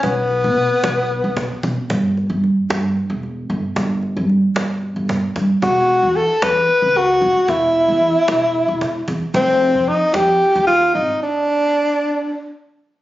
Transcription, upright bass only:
X:1
M:7/8
L:1/16
Q:1/4=113
K:Edor
V:1 name="Upright bass" clef=bass
B,,,3 B,,2 z B,,,3 B,,,2 z B,, z | G,,,3 G,,2 z G,,2 z E,,,3 G,,, z | G,,,3 G,,2 z G,,,3 G,,,2 z G,, z | E,,,3 E,,2 z E,,2 z C,,3 E,,, z |
E,,,3 E,,2 z E,,,3 E,,,2 z E,, z | =F,,,3 =F,,2 z F,,2 z _E,,3 _A,,, z | z12 z2 |]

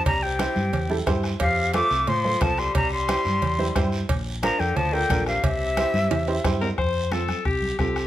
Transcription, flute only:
X:1
M:4/4
L:1/8
Q:1/4=178
K:F
V:1 name="Flute"
b g4 z3 | f2 d'2 c'2 a c' | b c'6 z | z2 b g a g2 f |
e6 z2 | z8 |]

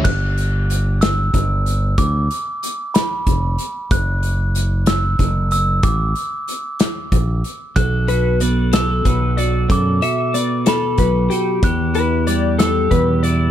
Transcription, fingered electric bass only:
X:1
M:6/8
L:1/8
Q:3/8=62
K:G
V:1 name="Fingered electric bass" clef=bass
G,,,4 G,,,2 | D,, z3 =F,,, z | F,,,4 F,,,2 | A,,, z3 _B,,, z |
B,,,4 B,,,2 | F,, z3 B,,, z | E,,4 E,,2 |]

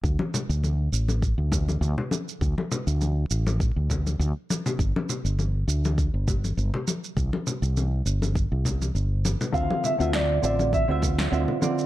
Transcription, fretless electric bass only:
X:1
M:4/4
L:1/16
Q:"Swing 16ths" 1/4=101
K:Dm
V:1 name="Fretless electric bass" clef=bass
D,, z2 D,,3 A,,,3 D,,3 D,, z3 | D,, z2 D,,3 A,,,3 D,,3 D,, z3 | G,,, z2 G,,,3 D,,3 G,,,3 G,,, z3 | C,, z2 C,,3 G,,,3 C,,3 G,,,3 z |
D,, z2 D,,3 A,,,3 D,,3 D,, z3 |]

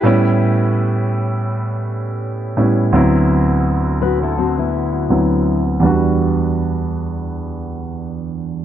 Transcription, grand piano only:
X:1
M:4/4
L:1/16
Q:"Swing 16ths" 1/4=83
K:Em
V:1 name="Grand piano"
G z12 z3 | z16 | z16 |]
V:2 name="Grand piano"
[A,,G,B,^CE]12- [A,,G,B,CE]2 [A,,G,B,CE]2 | [D,,F,B,CE]12 [D,,F,B,CE]4 | [E,,G,B,DF]16 |]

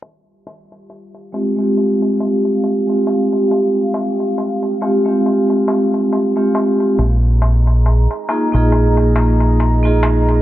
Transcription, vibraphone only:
X:1
M:4/4
L:1/16
Q:"Swing 16ths" 1/4=69
K:Fm
V:1 name="Vibraphone"
z6 [A,CFG] [A,CFG]6 [A,CFG]3- | [A,CFG]6 [A,CFG] [A,CFG]6 [A,CFG]3 | z6 [B,EFA] [B,EFA]6 [B,EFA]3 |]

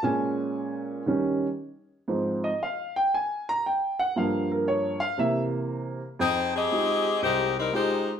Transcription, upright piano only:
X:1
M:4/4
L:1/8
Q:"Swing" 1/4=117
K:Fm
V:1 name="Upright piano"
a4 z4 | z e f g a b g _g | f B d f =e z3 | z8 |]
V:2 name="Upright piano" clef=bass
[B,,A,D]4 [E,G,D] z3 | [A,,F,C] z6 z | [G,,F,B,]3 z [C,=E,B,]3 z | F,,2 [A,EFG] z C,,2 [A,EFG] z |]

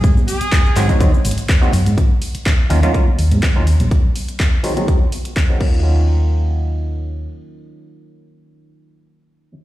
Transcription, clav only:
X:1
M:4/4
L:1/16
Q:"Swing 16ths" 1/4=124
K:Ebdor
V:1 name="Clav" clef=bass
z6 [E,G,A,CG] [E,G,A,CG] [E,G,A,CG] z4 [E,G,A,CG] z2 | z6 [E,G,B,DF] [E,G,B,DF] [E,G,B,DF] z4 [E,G,B,DF] z2 | z6 [E,G,A,CG] [E,G,A,CG] [E,G,A,CG] z4 [E,G,A,CG] [E,G,B,DF]2- | [E,G,B,DF]16- |
[E,G,B,DF]16 |]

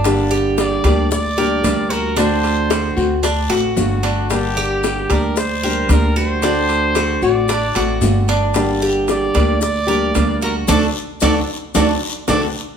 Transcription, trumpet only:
X:1
M:4/4
L:1/8
Q:1/4=113
K:Gm
V:1 name="Trumpet"
z2 d2 d3 B | c4 z2 ^F2 | G3 B c2 B c- | c3 d4 z |
z2 d2 d3 B | d z d z d z d z |]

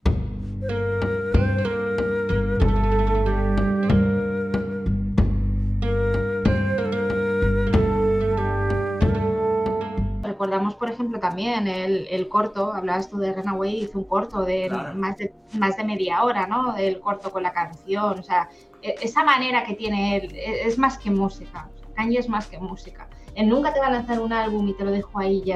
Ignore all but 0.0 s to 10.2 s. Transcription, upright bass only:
X:1
M:4/4
L:1/8
Q:1/4=94
K:Gm
V:1 name="Upright bass" clef=bass
G,,,4 G,, z2 G,,, | G,,,4 G,, z2 G,,, | G,,,4 G,, z2 G,,, | G,,,4 G,, z2 G,,, |]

